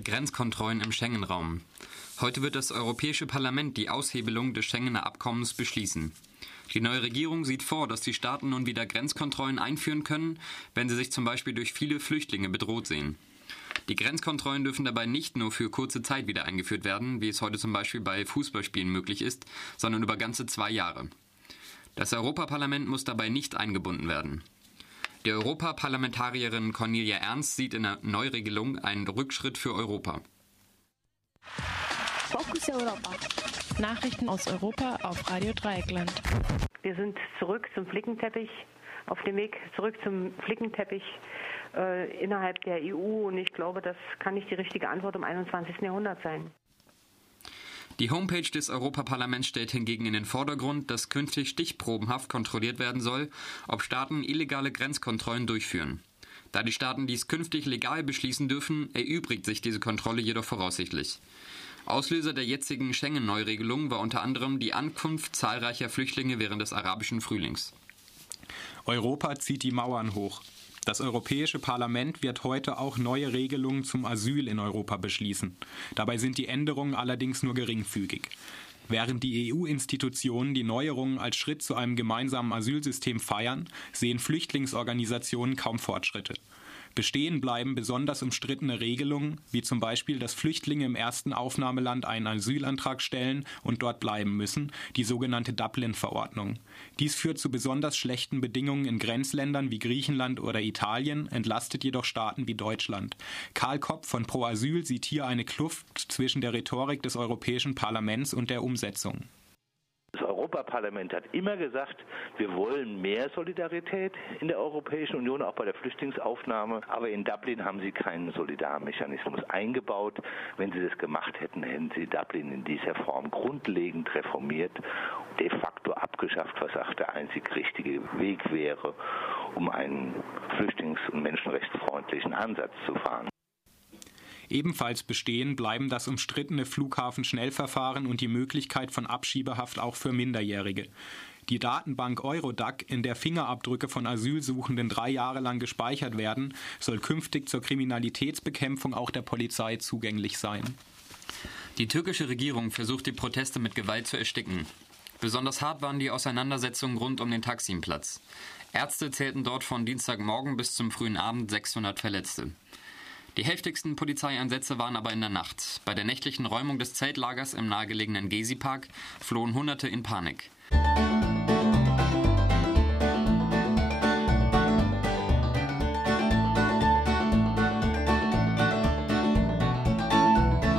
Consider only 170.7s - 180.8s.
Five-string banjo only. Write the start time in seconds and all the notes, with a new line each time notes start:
170.71 D4
170.84 D4
170.96 A3
171.11 D4
171.22 D4
171.36 D4
171.48 A3
171.61 D4
171.73 G3
171.87 C4
171.99 G3
172.12 C4
172.25 E4
172.38 G3
172.50 C4
172.64 E4
172.75 A3
172.89 D4
173.00 D4
173.14 A3
173.26 D4
173.40 B3
173.52 D4
173.65 B3
173.77 A3
173.90 D4
174.02 D4
174.16 D4
174.28 D4
174.41 D4
174.53 D4
174.66 D4
174.78 G3
174.92 D4
175.04 G3
175.17 B3
175.29 D4
175.43 G4
175.55 D4
175.69 G3
175.81 D4
176.06 D4
176.19 A3
176.31 D4
176.45 A3
176.57 D4
176.70 D4
176.82 D4
176.95 D4
177.07 D4
177.20 A3
177.32 D4
177.46 A3
177.57 D4
177.71 D4
177.82 D4
177.96 D4
178.08 D4
178.22 A3
178.34 D4
178.47 A3
178.59 D4
178.73 D4
178.84 A3
178.98 D4
179.10 A3
179.23 D4
179.35 D4
179.49 D4
179.61 D4
179.74 A3
179.86 C#4
180.00 G4
180.11 E4
180.25 A3
180.37 E3
180.51 E4
180.63 C#4